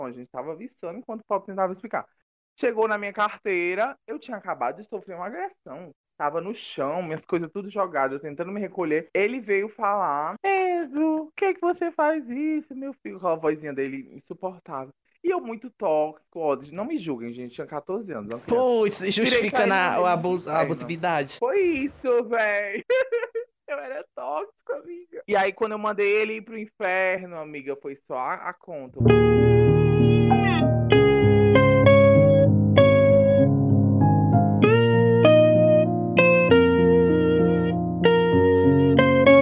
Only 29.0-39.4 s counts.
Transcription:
29.00 29.05 D#2 soft
29.00 29.38 A#2 soft
29.00 29.67 D#3 soft
29.00 29.64 A#3 soft
29.05 30.87 D#2 medium
29.10 30.58 G#4 medium
29.38 29.98 A#2 soft
29.67 30.87 D#3 soft
29.99 30.60 A#2 soft
30.30 30.90 A#3 soft
30.30 30.59 G5 medium
30.61 30.91 A#2 soft
30.61 30.90 D#5 soft
30.92 32.73 C#2 soft
30.92 31.55 G#4 medium
31.22 31.81 G#2 soft
31.54 32.73 C#3 soft
31.54 31.86 C5 medium
31.83 32.44 G#2 soft
31.83 32.43 C#5 medium
32.15 33.35 D#3 soft
32.46 33.06 G#2 soft
32.76 34.58 G#1 medium
32.76 33.43 C#5 medium
33.08 33.68 G#2 soft
33.38 34.58 C#3 soft
33.70 34.31 G#2 soft
34.01 34.61 D#3 soft
34.01 34.29 G#5 soft
34.32 34.62 G#2 soft
34.32 34.61 F5 medium
34.62 36.44 A#2 soft
34.62 35.27 A#4 medium
34.93 35.53 F3 soft
35.23 36.43 D#4 soft
35.23 35.82 D#5 medium
35.55 36.15 F3 soft
35.86 37.06 F4 soft
36.16 36.76 F3 soft
36.16 36.50 C5 medium
36.48 38.29 F2 soft
36.48 37.69 A#4 medium
36.78 37.37 F3 soft
37.08 38.29 D#4 soft
37.39 38.00 F3 soft
37.70 38.31 F4 soft
38.01 38.32 F3 soft
38.05 38.92 A#4 medium
38.32 39.42 F#2 soft
38.64 39.42 C#3 soft
38.94 39.42 A#3 soft
38.99 39.26 C5 medium
39.26 39.42 C#4 soft
39.26 39.42 C#5 medium

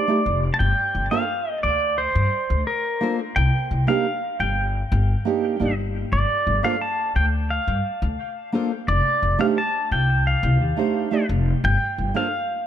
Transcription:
0.00 0.39 D5 medium
0.08 0.19 A3 medium
0.08 0.19 D4 medium
0.08 0.20 D#4 medium
0.08 0.20 G4 medium
0.08 0.20 D5 medium
0.26 0.48 F1 medium
0.54 0.59 A5 medium
0.59 0.71 G1 loud
0.59 1.08 G5 loud
0.95 1.06 G1 medium
1.11 1.22 A#3 medium
1.11 1.23 D4 medium
1.11 1.23 F4 medium
1.11 1.23 A4 medium
1.11 1.23 C5 medium
1.11 1.60 F5 loud
1.63 2.05 D2 medium
1.63 1.99 D5 medium
1.98 2.67 C5 medium
2.15 2.26 G2 loud
2.50 2.61 D2 loud
2.67 3.15 A#4 medium
3.01 3.18 A#3 medium
3.01 3.19 D4 medium
3.01 3.19 F4 medium
3.01 3.19 A4 medium
3.01 3.20 C5 medium
3.36 3.47 C2 loud
3.36 3.88 G5 loud
3.71 3.82 C2 medium
3.87 4.05 A#3 medium
3.87 4.05 D4 medium
3.87 4.05 D#4 medium
3.87 4.06 G4 medium
3.87 4.06 C5 medium
3.87 4.36 F5 medium
4.40 4.81 G1 medium
4.40 5.74 G5 medium
4.92 5.13 G1 loud
5.25 5.56 A#3 medium
5.25 5.56 D4 medium
5.25 5.56 D#4 medium
5.25 5.57 G4 medium
5.25 5.57 C5 medium
5.60 6.02 G1 medium
5.60 5.71 A#3 medium
5.60 5.71 D4 medium
5.60 5.71 D#4 medium
5.60 5.72 G4 medium
5.60 5.72 D5 medium
6.12 6.23 G1 loud
6.12 6.64 D5 medium
6.47 6.58 G1 medium
6.63 6.74 A#3 medium
6.63 6.74 D4 medium
6.63 6.75 F4 medium
6.63 6.75 A4 medium
6.63 6.75 C5 medium
6.63 6.80 F5 loud
6.82 7.13 A5 loud
7.16 7.57 D2 medium
7.16 7.25 G5 loud
7.50 8.50 F5 medium
7.67 7.78 G2 medium
8.02 8.13 D2 loud
8.52 8.70 A#3 medium
8.52 8.70 D4 medium
8.52 8.71 F4 medium
8.52 8.71 A4 medium
8.52 8.71 C5 loud
8.88 8.99 F1 loud
8.88 9.40 D5 loud
9.22 9.33 F1 medium
9.39 9.56 A3 medium
9.39 9.57 D4 medium
9.39 9.57 D#4 medium
9.39 9.57 G4 medium
9.39 9.57 C5 loud
9.39 9.46 F5 loud
9.58 9.92 A5 loud
9.91 10.33 C2 medium
9.91 10.24 G5 loud
10.27 11.26 F5 medium
10.43 10.60 C2 loud
10.60 10.71 D#2 loud
10.77 11.07 A3 medium
10.77 11.08 D4 medium
10.77 11.08 D#4 medium
10.77 11.08 G4 medium
10.77 11.09 C5 medium
11.11 11.22 A3 medium
11.11 11.23 D4 medium
11.11 11.23 D#4 medium
11.11 11.23 G4 medium
11.11 11.23 D5 medium
11.29 11.51 F1 loud
11.64 11.75 G1 loud
11.64 12.13 G5 loud
11.98 12.09 G1 medium
12.14 12.26 A#3 medium
12.14 12.26 D4 medium
12.14 12.26 F4 medium
12.14 12.27 A4 medium
12.14 12.27 C5 medium
12.14 12.67 F5 loud

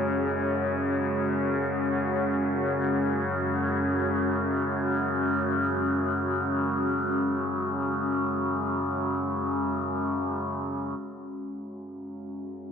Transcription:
0.00 11.01 F#2 medium
0.00 11.01 C#3 medium
0.00 12.71 G#3 medium
0.00 12.71 C#4 medium
0.00 10.99 F#4 medium
0.00 12.71 F#4 medium
11.02 12.71 F#2 medium
11.02 12.71 C#3 medium

